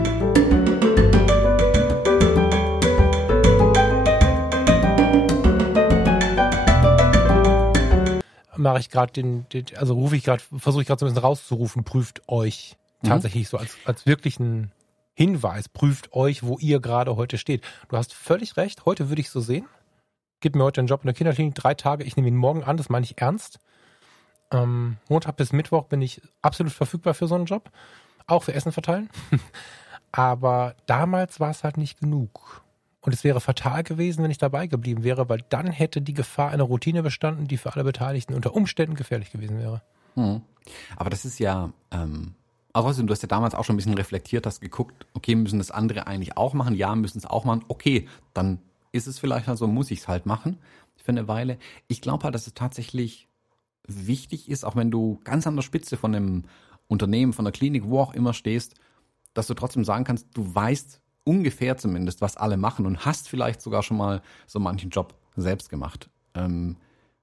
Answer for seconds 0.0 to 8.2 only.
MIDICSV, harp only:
0, 0, Header, 1, 2, 480
1, 0, Start_track
1, 0, Key_signature, 1, "major"
1, 0, Tempo, 308325
1, 75, Time_signature, 4, 2, 24, 8
1, 12778, End_track
2, 0, Start_track
2, 0, Title_t, "Harp"
2, 0, Program_c, 0, 46
2, 2002, Note_on_c, 0, 74, 80
2, 2488, Note_on_c, 0, 71, 64
2, 3201, Note_on_c, 0, 67, 73
2, 3450, Note_on_c, 0, 69, 72
2, 3931, Note_on_c, 0, 73, 87
2, 4024, Note_off_c, 0, 74, 0
2, 4401, Note_off_c, 0, 71, 0
2, 4407, Note_on_c, 0, 71, 69
2, 5116, Note_off_c, 0, 69, 0
2, 5122, Note_on_c, 0, 69, 84
2, 5358, Note_off_c, 0, 71, 0
2, 5364, Note_on_c, 0, 71, 77
2, 5850, Note_on_c, 0, 79, 95
2, 6325, Note_on_c, 0, 75, 80
2, 6865, Note_off_c, 0, 67, 0
2, 6907, Note_off_c, 0, 73, 0
2, 7046, Note_on_c, 0, 72, 66
2, 7140, Note_off_c, 0, 71, 0
2, 7273, Note_off_c, 0, 75, 0
2, 7279, Note_on_c, 0, 75, 82
2, 8268, Note_off_c, 0, 79, 0
2, 8541, Note_off_c, 0, 69, 0
2, 8963, Note_off_c, 0, 75, 0
2, 8969, Note_on_c, 0, 75, 83
2, 9206, Note_on_c, 0, 78, 81
2, 9440, Note_on_c, 0, 80, 94
2, 9689, Note_on_c, 0, 81, 99
2, 9783, Note_off_c, 0, 80, 0
2, 9922, Note_on_c, 0, 79, 96
2, 10016, Note_off_c, 0, 78, 0
2, 10128, Note_off_c, 0, 72, 0
2, 10169, Note_on_c, 0, 78, 75
2, 10263, Note_off_c, 0, 79, 0
2, 10394, Note_on_c, 0, 76, 87
2, 10487, Note_off_c, 0, 75, 0
2, 10648, Note_on_c, 0, 74, 76
2, 10871, Note_off_c, 0, 76, 0
2, 10877, Note_on_c, 0, 76, 97
2, 11115, Note_off_c, 0, 74, 0
2, 11122, Note_on_c, 0, 74, 82
2, 11288, Note_on_c, 0, 72, 74
2, 11441, Note_on_c, 0, 67, 66
2, 11534, Note_off_c, 0, 78, 0
2, 11945, Note_off_c, 0, 81, 0
2, 12778, Note_off_c, 0, 67, 0
2, 12778, Note_off_c, 0, 72, 0
2, 12778, Note_off_c, 0, 74, 0
2, 12778, Note_off_c, 0, 76, 0
2, 12778, End_track
0, 0, End_of_file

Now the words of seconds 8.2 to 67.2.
mache ich gerade den, den, also rufe ich gerade, versuche ich gerade so ein bisschen rauszurufen, prüft euch mhm. tatsächlich so als, als wirklichen Hinweis, prüft euch, wo ihr gerade heute steht. Du hast völlig recht, heute würde ich so sehen. Gib mir heute einen Job in der Kinderklinik, drei Tage, ich nehme ihn morgen an, das meine ich ernst. Ähm, Montag bis Mittwoch bin ich absolut verfügbar für so einen Job, auch für Essen verteilen. Aber damals war es halt nicht genug. Und es wäre fatal gewesen, wenn ich dabei geblieben wäre, weil dann hätte die Gefahr einer Routine bestanden, die für alle Beteiligten unter Umständen gefährlich gewesen wäre. Hm. Aber das ist ja, ähm, trotzdem, du hast ja damals auch schon ein bisschen reflektiert, hast geguckt, okay, müssen das andere eigentlich auch machen? Ja, müssen es auch machen. Okay, dann ist es vielleicht halt so, muss ich es halt machen für eine Weile. Ich glaube halt, dass es tatsächlich wichtig ist, auch wenn du ganz an der Spitze von einem Unternehmen, von der Klinik, wo auch immer stehst, dass du trotzdem sagen kannst, du weißt ungefähr zumindest, was alle machen und hast vielleicht sogar schon mal so manchen Job selbst gemacht. Ähm,